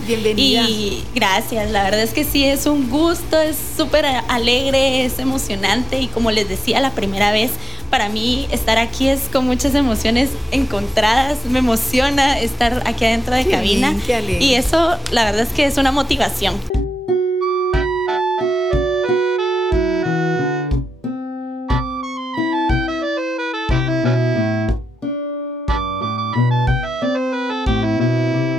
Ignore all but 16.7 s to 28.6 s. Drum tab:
BD |o--o--o--o--|o--o--o--o--|o--o--o--o--|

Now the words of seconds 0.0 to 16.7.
Bienvenida. Y gracias. La verdad es que sí, es un gusto, es súper alegre, es emocionante. Y como les decía la primera vez, para mí estar aquí es con muchas emociones encontradas. Me emociona estar aquí adentro de Qué cabina. bien, qué alegre. y eso, la verdad es que es una motivación.